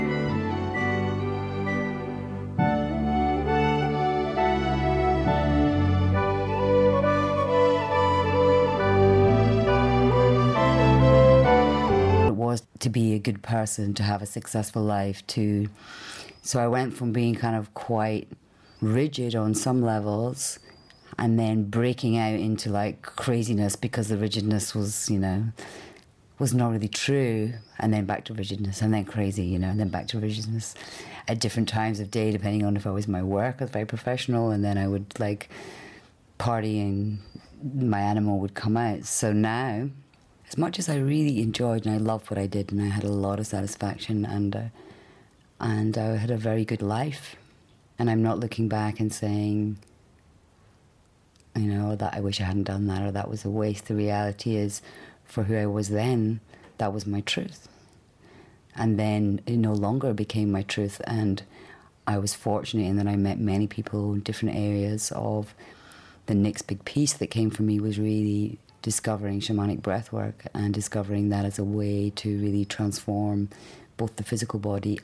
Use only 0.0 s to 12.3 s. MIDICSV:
0, 0, Header, 1, 11, 480
1, 0, Start_track
1, 0, Key_signature, 2, "major"
1, 0, Tempo, 455581
1, 782, Time_signature, 4, 2, 24, 8
1, 3662, Tempo, 442804
1, 13210, End_track
2, 0, Start_track
2, 0, Title_t, "Cor anglais"
2, 0, Program_c, 0, 69
2, 797, Note_on_c, 0, 74, 50
2, 961, Note_off_c, 0, 74, 0
2, 1748, Note_on_c, 0, 74, 43
2, 1918, Note_off_c, 0, 74, 0
2, 2723, Note_on_c, 0, 81, 54
2, 2887, Note_off_c, 0, 81, 0
2, 3662, Note_on_c, 0, 81, 54
2, 3831, Note_off_c, 0, 81, 0
2, 4637, Note_on_c, 0, 81, 58
2, 4803, Note_off_c, 0, 81, 0
2, 5613, Note_on_c, 0, 81, 59
2, 5776, Note_off_c, 0, 81, 0
2, 6573, Note_on_c, 0, 71, 58
2, 6733, Note_off_c, 0, 71, 0
2, 7514, Note_on_c, 0, 71, 63
2, 7681, Note_off_c, 0, 71, 0
2, 8466, Note_on_c, 0, 81, 68
2, 8632, Note_off_c, 0, 81, 0
2, 9428, Note_on_c, 0, 71, 74
2, 9594, Note_off_c, 0, 71, 0
2, 10390, Note_on_c, 0, 71, 73
2, 10555, Note_off_c, 0, 71, 0
2, 11334, Note_on_c, 0, 81, 71
2, 11505, Note_off_c, 0, 81, 0
2, 12316, Note_on_c, 0, 81, 70
2, 12479, Note_off_c, 0, 81, 0
2, 13210, End_track
3, 0, Start_track
3, 0, Title_t, "Flute"
3, 0, Program_c, 1, 73
3, 779, Note_on_c, 1, 95, 50
3, 1007, Note_off_c, 1, 95, 0
3, 1756, Note_on_c, 1, 95, 42
3, 1979, Note_off_c, 1, 95, 0
3, 2717, Note_on_c, 1, 74, 62
3, 3068, Note_on_c, 1, 76, 53
3, 3084, Note_off_c, 1, 74, 0
3, 3185, Note_off_c, 1, 76, 0
3, 3191, Note_on_c, 1, 78, 62
3, 3546, Note_on_c, 1, 79, 63
3, 3562, Note_off_c, 1, 78, 0
3, 3645, Note_off_c, 1, 79, 0
3, 3651, Note_on_c, 1, 81, 70
3, 4012, Note_off_c, 1, 81, 0
3, 4025, Note_on_c, 1, 79, 60
3, 4080, Note_off_c, 1, 79, 0
3, 4131, Note_on_c, 1, 78, 70
3, 4488, Note_off_c, 1, 78, 0
3, 4495, Note_on_c, 1, 76, 65
3, 4605, Note_off_c, 1, 76, 0
3, 4612, Note_on_c, 1, 78, 65
3, 4973, Note_off_c, 1, 78, 0
3, 4980, Note_on_c, 1, 76, 56
3, 5037, Note_off_c, 1, 76, 0
3, 5104, Note_on_c, 1, 78, 72
3, 5464, Note_off_c, 1, 78, 0
3, 5477, Note_on_c, 1, 76, 61
3, 5531, Note_off_c, 1, 76, 0
3, 5589, Note_on_c, 1, 74, 63
3, 6300, Note_off_c, 1, 74, 0
3, 6545, Note_on_c, 1, 79, 63
3, 6881, Note_off_c, 1, 79, 0
3, 6909, Note_on_c, 1, 81, 66
3, 7037, Note_on_c, 1, 83, 68
3, 7053, Note_off_c, 1, 81, 0
3, 7394, Note_off_c, 1, 83, 0
3, 7402, Note_on_c, 1, 85, 75
3, 7507, Note_off_c, 1, 85, 0
3, 7513, Note_on_c, 1, 86, 88
3, 7867, Note_off_c, 1, 86, 0
3, 7877, Note_on_c, 1, 85, 73
3, 7990, Note_off_c, 1, 85, 0
3, 7996, Note_on_c, 1, 83, 81
3, 8363, Note_on_c, 1, 81, 77
3, 8380, Note_off_c, 1, 83, 0
3, 8472, Note_off_c, 1, 81, 0
3, 8479, Note_on_c, 1, 83, 86
3, 8823, Note_off_c, 1, 83, 0
3, 8830, Note_on_c, 1, 81, 70
3, 8948, Note_on_c, 1, 83, 77
3, 8965, Note_off_c, 1, 81, 0
3, 9299, Note_on_c, 1, 81, 71
3, 9315, Note_off_c, 1, 83, 0
3, 9421, Note_off_c, 1, 81, 0
3, 9429, Note_on_c, 1, 79, 83
3, 10130, Note_off_c, 1, 79, 0
3, 10380, Note_on_c, 1, 79, 87
3, 10859, Note_on_c, 1, 83, 90
3, 10875, Note_off_c, 1, 79, 0
3, 11098, Note_off_c, 1, 83, 0
3, 11104, Note_on_c, 1, 86, 95
3, 11343, Note_on_c, 1, 84, 106
3, 11359, Note_off_c, 1, 86, 0
3, 11569, Note_off_c, 1, 84, 0
3, 11575, Note_on_c, 1, 81, 85
3, 11816, Note_on_c, 1, 84, 84
3, 11833, Note_off_c, 1, 81, 0
3, 12295, Note_off_c, 1, 84, 0
3, 12302, Note_on_c, 1, 83, 80
3, 12770, Note_on_c, 1, 79, 82
3, 12786, Note_off_c, 1, 83, 0
3, 13011, Note_on_c, 1, 81, 80
3, 13027, Note_off_c, 1, 79, 0
3, 13210, Note_off_c, 1, 81, 0
3, 13210, End_track
4, 0, Start_track
4, 0, Title_t, "Violin section"
4, 0, Program_c, 2, 48
4, 71, Note_on_c, 2, 83, 63
4, 300, Note_off_c, 2, 83, 0
4, 304, Note_on_c, 2, 81, 56
4, 540, Note_on_c, 2, 78, 54
4, 542, Note_off_c, 2, 81, 0
4, 768, Note_off_c, 2, 78, 0
4, 781, Note_on_c, 2, 78, 58
4, 1258, Note_off_c, 2, 78, 0
4, 1266, Note_on_c, 2, 79, 53
4, 2235, Note_off_c, 2, 79, 0
4, 2725, Note_on_c, 2, 78, 54
4, 3161, Note_off_c, 2, 78, 0
4, 3196, Note_on_c, 2, 78, 52
4, 3650, Note_off_c, 2, 78, 0
4, 3663, Note_on_c, 2, 78, 60
4, 4136, Note_off_c, 2, 78, 0
4, 4152, Note_on_c, 2, 78, 56
4, 4622, Note_off_c, 2, 78, 0
4, 4624, Note_on_c, 2, 76, 56
4, 5595, Note_off_c, 2, 76, 0
4, 5597, Note_on_c, 2, 78, 60
4, 6537, Note_off_c, 2, 78, 0
4, 6553, Note_on_c, 2, 74, 57
4, 7015, Note_off_c, 2, 74, 0
4, 7028, Note_on_c, 2, 74, 65
4, 7501, Note_off_c, 2, 74, 0
4, 7523, Note_on_c, 2, 74, 64
4, 7979, Note_off_c, 2, 74, 0
4, 7992, Note_on_c, 2, 74, 67
4, 8448, Note_off_c, 2, 74, 0
4, 8461, Note_on_c, 2, 74, 72
4, 9399, Note_off_c, 2, 74, 0
4, 9420, Note_on_c, 2, 74, 71
4, 10361, Note_off_c, 2, 74, 0
4, 10379, Note_on_c, 2, 74, 63
4, 11324, Note_off_c, 2, 74, 0
4, 11349, Note_on_c, 2, 76, 76
4, 11814, Note_off_c, 2, 76, 0
4, 11827, Note_on_c, 2, 76, 62
4, 12296, Note_off_c, 2, 76, 0
4, 12296, Note_on_c, 2, 78, 72
4, 13210, Note_off_c, 2, 78, 0
4, 13210, End_track
5, 0, Start_track
5, 0, Title_t, "Clarinet"
5, 0, Program_c, 3, 71
5, 61, Note_on_c, 3, 71, 60
5, 304, Note_on_c, 3, 69, 51
5, 320, Note_off_c, 3, 71, 0
5, 545, Note_on_c, 3, 66, 52
5, 561, Note_off_c, 3, 69, 0
5, 784, Note_off_c, 3, 66, 0
5, 791, Note_on_c, 3, 66, 65
5, 1263, Note_off_c, 3, 66, 0
5, 1278, Note_on_c, 3, 67, 42
5, 2222, Note_off_c, 3, 67, 0
5, 2723, Note_on_c, 3, 78, 66
5, 2887, Note_off_c, 3, 78, 0
5, 3658, Note_on_c, 3, 78, 55
5, 3828, Note_off_c, 3, 78, 0
5, 4625, Note_on_c, 3, 76, 67
5, 4796, Note_off_c, 3, 76, 0
5, 5582, Note_on_c, 3, 78, 60
5, 5756, Note_off_c, 3, 78, 0
5, 6544, Note_on_c, 3, 74, 70
5, 6714, Note_off_c, 3, 74, 0
5, 7504, Note_on_c, 3, 74, 68
5, 7675, Note_off_c, 3, 74, 0
5, 8467, Note_on_c, 3, 74, 76
5, 8633, Note_off_c, 3, 74, 0
5, 9423, Note_on_c, 3, 74, 74
5, 9590, Note_off_c, 3, 74, 0
5, 10373, Note_on_c, 3, 74, 88
5, 10544, Note_off_c, 3, 74, 0
5, 11342, Note_on_c, 3, 76, 73
5, 11511, Note_off_c, 3, 76, 0
5, 12299, Note_on_c, 3, 78, 84
5, 12468, Note_off_c, 3, 78, 0
5, 13210, End_track
6, 0, Start_track
6, 0, Title_t, "Violin section"
6, 0, Program_c, 4, 48
6, 0, Note_on_c, 4, 60, 47
6, 0, Note_on_c, 4, 62, 51
6, 291, Note_off_c, 4, 60, 0
6, 292, Note_off_c, 4, 62, 0
6, 304, Note_on_c, 4, 60, 43
6, 304, Note_on_c, 4, 62, 48
6, 761, Note_off_c, 4, 62, 0
6, 773, Note_on_c, 4, 59, 44
6, 774, Note_off_c, 4, 60, 0
6, 774, Note_on_c, 4, 62, 47
6, 1251, Note_off_c, 4, 59, 0
6, 1255, Note_off_c, 4, 62, 0
6, 1264, Note_on_c, 4, 59, 46
6, 1273, Note_on_c, 4, 62, 44
6, 2479, Note_off_c, 4, 59, 0
6, 2484, Note_off_c, 4, 62, 0
6, 3665, Note_on_c, 4, 78, 68
6, 4113, Note_off_c, 4, 78, 0
6, 4164, Note_on_c, 4, 74, 58
6, 4627, Note_on_c, 4, 78, 72
6, 4638, Note_off_c, 4, 74, 0
6, 5113, Note_off_c, 4, 78, 0
6, 5115, Note_on_c, 4, 76, 60
6, 6078, Note_on_c, 4, 74, 64
6, 6080, Note_off_c, 4, 76, 0
6, 6554, Note_on_c, 4, 71, 70
6, 6556, Note_off_c, 4, 74, 0
6, 7492, Note_off_c, 4, 71, 0
6, 7523, Note_on_c, 4, 71, 69
6, 7990, Note_off_c, 4, 71, 0
6, 7995, Note_on_c, 4, 76, 74
6, 8461, Note_off_c, 4, 76, 0
6, 8471, Note_on_c, 4, 74, 64
6, 9900, Note_on_c, 4, 76, 75
6, 9903, Note_off_c, 4, 74, 0
6, 10370, Note_off_c, 4, 76, 0
6, 10373, Note_on_c, 4, 74, 81
6, 10853, Note_off_c, 4, 74, 0
6, 10866, Note_on_c, 4, 74, 79
6, 11337, Note_off_c, 4, 74, 0
6, 11346, Note_on_c, 4, 76, 87
6, 11816, Note_off_c, 4, 76, 0
6, 11829, Note_on_c, 4, 76, 76
6, 12296, Note_off_c, 4, 76, 0
6, 12305, Note_on_c, 4, 74, 75
6, 12783, Note_off_c, 4, 74, 0
6, 12788, Note_on_c, 4, 72, 74
6, 13210, Note_off_c, 4, 72, 0
6, 13210, End_track
7, 0, Start_track
7, 0, Title_t, "French horn section"
7, 0, Program_c, 5, 60
7, 0, Note_on_c, 5, 66, 52
7, 292, Note_off_c, 5, 66, 0
7, 302, Note_on_c, 5, 64, 49
7, 773, Note_off_c, 5, 64, 0
7, 788, Note_on_c, 5, 62, 43
7, 1223, Note_off_c, 5, 62, 0
7, 1269, Note_on_c, 5, 67, 49
7, 1720, Note_off_c, 5, 67, 0
7, 1751, Note_on_c, 5, 62, 52
7, 1988, Note_on_c, 5, 66, 56
7, 1989, Note_off_c, 5, 62, 0
7, 2233, Note_off_c, 5, 66, 0
7, 2236, Note_on_c, 5, 67, 46
7, 2574, Note_off_c, 5, 67, 0
7, 2719, Note_on_c, 5, 62, 65
7, 3048, Note_off_c, 5, 62, 0
7, 3071, Note_on_c, 5, 64, 68
7, 3185, Note_on_c, 5, 66, 78
7, 3190, Note_off_c, 5, 64, 0
7, 3537, Note_on_c, 5, 67, 81
7, 3541, Note_off_c, 5, 66, 0
7, 3657, Note_on_c, 5, 69, 80
7, 3658, Note_off_c, 5, 67, 0
7, 4023, Note_off_c, 5, 69, 0
7, 4029, Note_on_c, 5, 67, 70
7, 4082, Note_off_c, 5, 67, 0
7, 4162, Note_on_c, 5, 66, 81
7, 4508, Note_off_c, 5, 66, 0
7, 4509, Note_on_c, 5, 64, 63
7, 4624, Note_on_c, 5, 66, 80
7, 4630, Note_off_c, 5, 64, 0
7, 4984, Note_off_c, 5, 66, 0
7, 4999, Note_on_c, 5, 64, 63
7, 5052, Note_off_c, 5, 64, 0
7, 5115, Note_on_c, 5, 66, 77
7, 5470, Note_off_c, 5, 66, 0
7, 5485, Note_on_c, 5, 64, 77
7, 5599, Note_off_c, 5, 64, 0
7, 5600, Note_on_c, 5, 62, 70
7, 6305, Note_off_c, 5, 62, 0
7, 6550, Note_on_c, 5, 67, 69
7, 6884, Note_off_c, 5, 67, 0
7, 6914, Note_on_c, 5, 69, 73
7, 6968, Note_off_c, 5, 69, 0
7, 7032, Note_on_c, 5, 71, 90
7, 7384, Note_off_c, 5, 71, 0
7, 7386, Note_on_c, 5, 73, 99
7, 7502, Note_on_c, 5, 74, 95
7, 7507, Note_off_c, 5, 73, 0
7, 7861, Note_off_c, 5, 74, 0
7, 7883, Note_on_c, 5, 73, 77
7, 7988, Note_on_c, 5, 71, 96
7, 7998, Note_off_c, 5, 73, 0
7, 8344, Note_on_c, 5, 69, 70
7, 8349, Note_off_c, 5, 71, 0
7, 8459, Note_on_c, 5, 71, 87
7, 8464, Note_off_c, 5, 69, 0
7, 8813, Note_off_c, 5, 71, 0
7, 8820, Note_on_c, 5, 69, 74
7, 8875, Note_off_c, 5, 69, 0
7, 8923, Note_on_c, 5, 71, 102
7, 9285, Note_off_c, 5, 71, 0
7, 9292, Note_on_c, 5, 69, 87
7, 9416, Note_on_c, 5, 67, 92
7, 9417, Note_off_c, 5, 69, 0
7, 10124, Note_off_c, 5, 67, 0
7, 10370, Note_on_c, 5, 67, 99
7, 10823, Note_off_c, 5, 67, 0
7, 10857, Note_on_c, 5, 71, 100
7, 11101, Note_off_c, 5, 71, 0
7, 11102, Note_on_c, 5, 74, 96
7, 11339, Note_off_c, 5, 74, 0
7, 11359, Note_on_c, 5, 72, 110
7, 11592, Note_off_c, 5, 72, 0
7, 11600, Note_on_c, 5, 69, 98
7, 11833, Note_off_c, 5, 69, 0
7, 11840, Note_on_c, 5, 72, 114
7, 12302, Note_off_c, 5, 72, 0
7, 12306, Note_on_c, 5, 71, 102
7, 12774, Note_off_c, 5, 71, 0
7, 12784, Note_on_c, 5, 67, 101
7, 13025, Note_off_c, 5, 67, 0
7, 13027, Note_on_c, 5, 69, 92
7, 13210, Note_off_c, 5, 69, 0
7, 13210, End_track
8, 0, Start_track
8, 0, Title_t, "Viola section"
8, 0, Program_c, 6, 48
8, 0, Note_on_c, 6, 57, 58
8, 292, Note_off_c, 6, 57, 0
8, 304, Note_on_c, 6, 57, 50
8, 306, Note_off_c, 6, 57, 0
8, 306, Note_on_c, 6, 57, 48
8, 775, Note_off_c, 6, 57, 0
8, 779, Note_on_c, 6, 59, 46
8, 780, Note_on_c, 6, 55, 45
8, 1257, Note_off_c, 6, 59, 0
8, 1263, Note_off_c, 6, 55, 0
8, 1273, Note_on_c, 6, 59, 50
8, 1276, Note_on_c, 6, 55, 43
8, 2484, Note_off_c, 6, 59, 0
8, 2485, Note_off_c, 6, 55, 0
8, 2715, Note_on_c, 6, 69, 52
8, 2716, Note_on_c, 6, 62, 54
8, 3156, Note_off_c, 6, 62, 0
8, 3156, Note_off_c, 6, 69, 0
8, 3195, Note_on_c, 6, 62, 60
8, 3197, Note_on_c, 6, 69, 55
8, 3651, Note_off_c, 6, 62, 0
8, 3652, Note_off_c, 6, 69, 0
8, 3664, Note_on_c, 6, 62, 59
8, 3664, Note_on_c, 6, 69, 59
8, 4132, Note_off_c, 6, 62, 0
8, 4134, Note_off_c, 6, 69, 0
8, 4145, Note_on_c, 6, 62, 59
8, 4147, Note_on_c, 6, 69, 64
8, 4612, Note_off_c, 6, 69, 0
8, 4619, Note_off_c, 6, 62, 0
8, 4621, Note_on_c, 6, 64, 56
8, 4625, Note_on_c, 6, 69, 61
8, 5576, Note_off_c, 6, 69, 0
8, 5593, Note_off_c, 6, 64, 0
8, 5599, Note_on_c, 6, 62, 62
8, 5601, Note_on_c, 6, 69, 67
8, 6538, Note_off_c, 6, 62, 0
8, 6539, Note_off_c, 6, 69, 0
8, 6548, Note_on_c, 6, 71, 61
8, 6551, Note_on_c, 6, 62, 61
8, 7012, Note_off_c, 6, 62, 0
8, 7014, Note_off_c, 6, 71, 0
8, 7025, Note_on_c, 6, 62, 62
8, 7027, Note_on_c, 6, 71, 64
8, 7492, Note_off_c, 6, 62, 0
8, 7497, Note_off_c, 6, 71, 0
8, 7505, Note_on_c, 6, 62, 69
8, 7510, Note_on_c, 6, 71, 69
8, 7972, Note_off_c, 6, 71, 0
8, 7978, Note_off_c, 6, 62, 0
8, 7985, Note_on_c, 6, 71, 68
8, 7991, Note_on_c, 6, 62, 68
8, 8444, Note_off_c, 6, 62, 0
8, 8456, Note_off_c, 6, 71, 0
8, 8457, Note_on_c, 6, 62, 66
8, 8461, Note_on_c, 6, 69, 65
8, 9397, Note_off_c, 6, 62, 0
8, 9414, Note_on_c, 6, 59, 83
8, 9416, Note_on_c, 6, 67, 83
8, 9418, Note_off_c, 6, 69, 0
8, 10365, Note_off_c, 6, 59, 0
8, 10370, Note_off_c, 6, 67, 0
8, 10378, Note_on_c, 6, 59, 80
8, 10383, Note_on_c, 6, 67, 84
8, 11324, Note_off_c, 6, 59, 0
8, 11326, Note_off_c, 6, 67, 0
8, 11353, Note_on_c, 6, 57, 84
8, 11355, Note_on_c, 6, 64, 85
8, 11809, Note_off_c, 6, 64, 0
8, 11810, Note_off_c, 6, 57, 0
8, 11822, Note_on_c, 6, 64, 74
8, 11823, Note_on_c, 6, 57, 84
8, 12293, Note_off_c, 6, 64, 0
8, 12294, Note_off_c, 6, 57, 0
8, 12305, Note_on_c, 6, 57, 82
8, 12305, Note_on_c, 6, 62, 83
8, 13210, Note_off_c, 6, 57, 0
8, 13210, Note_off_c, 6, 62, 0
8, 13210, End_track
9, 0, Start_track
9, 0, Title_t, "Timpani"
9, 0, Program_c, 7, 47
9, 2723, Note_on_c, 7, 50, 76
9, 3386, Note_off_c, 7, 50, 0
9, 5598, Note_on_c, 7, 50, 67
9, 6275, Note_off_c, 7, 50, 0
9, 13210, End_track
10, 0, Start_track
10, 0, Title_t, "Cello section"
10, 0, Program_c, 8, 48
10, 0, Note_on_c, 8, 50, 54
10, 302, Note_off_c, 8, 50, 0
10, 308, Note_on_c, 8, 42, 47
10, 785, Note_on_c, 8, 43, 52
10, 786, Note_off_c, 8, 42, 0
10, 2473, Note_off_c, 8, 43, 0
10, 2723, Note_on_c, 8, 38, 68
10, 4587, Note_off_c, 8, 38, 0
10, 4630, Note_on_c, 8, 37, 69
10, 5579, Note_off_c, 8, 37, 0
10, 5600, Note_on_c, 8, 38, 66
10, 6081, Note_off_c, 8, 38, 0
10, 6081, Note_on_c, 8, 42, 60
10, 6548, Note_off_c, 8, 42, 0
10, 6562, Note_on_c, 8, 43, 72
10, 8469, Note_on_c, 8, 42, 79
10, 8473, Note_off_c, 8, 43, 0
10, 9404, Note_off_c, 8, 42, 0
10, 9425, Note_on_c, 8, 43, 78
10, 9902, Note_on_c, 8, 45, 70
10, 9903, Note_off_c, 8, 43, 0
10, 10380, Note_on_c, 8, 47, 85
10, 10381, Note_off_c, 8, 45, 0
10, 11325, Note_off_c, 8, 47, 0
10, 11345, Note_on_c, 8, 48, 81
10, 12286, Note_off_c, 8, 48, 0
10, 12299, Note_on_c, 8, 50, 72
10, 12780, Note_off_c, 8, 50, 0
10, 12782, Note_on_c, 8, 42, 70
10, 13210, Note_off_c, 8, 42, 0
10, 13210, End_track
11, 0, Start_track
11, 0, Title_t, "Double bass section"
11, 0, Program_c, 10, 48
11, 0, Note_on_c, 10, 38, 52
11, 299, Note_off_c, 10, 38, 0
11, 304, Note_on_c, 10, 30, 44
11, 780, Note_on_c, 10, 31, 48
11, 783, Note_off_c, 10, 30, 0
11, 2471, Note_off_c, 10, 31, 0
11, 2717, Note_on_c, 10, 38, 55
11, 4584, Note_off_c, 10, 38, 0
11, 4629, Note_on_c, 10, 37, 61
11, 5578, Note_off_c, 10, 37, 0
11, 5596, Note_on_c, 10, 38, 71
11, 6077, Note_on_c, 10, 30, 56
11, 6079, Note_off_c, 10, 38, 0
11, 6546, Note_off_c, 10, 30, 0
11, 6557, Note_on_c, 10, 31, 66
11, 8466, Note_on_c, 10, 30, 70
11, 8470, Note_off_c, 10, 31, 0
11, 9402, Note_off_c, 10, 30, 0
11, 9427, Note_on_c, 10, 31, 81
11, 9904, Note_off_c, 10, 31, 0
11, 9911, Note_on_c, 10, 33, 72
11, 10383, Note_on_c, 10, 35, 66
11, 10386, Note_off_c, 10, 33, 0
11, 11326, Note_off_c, 10, 35, 0
11, 11347, Note_on_c, 10, 36, 93
11, 12287, Note_off_c, 10, 36, 0
11, 12311, Note_on_c, 10, 38, 75
11, 12786, Note_off_c, 10, 38, 0
11, 12788, Note_on_c, 10, 30, 71
11, 13210, Note_off_c, 10, 30, 0
11, 13210, End_track
0, 0, End_of_file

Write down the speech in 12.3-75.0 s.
it was to be a good person, to have a successful life, to so I went from being kind of quite rigid on some levels and then breaking out into like craziness because the rigidness was, you know, was not really true, and then back to rigidness, and then crazy, you know, and then back to rigidness at different times of day, depending on if I was my work, I was very professional, and then I would like partying, my animal would come out. So now, as much as I really enjoyed and I loved what I did and I had a lot of satisfaction and uh, and I had a very good life, and I'm not looking back and saying, you know, that I wish I hadn't done that or that was a waste. The reality is, for who I was then, that was my truth. And then it no longer became my truth. And I was fortunate in that I met many people in different areas of the next big piece that came for me was really discovering shamanic breathwork and discovering that as a way to really transform both the physical body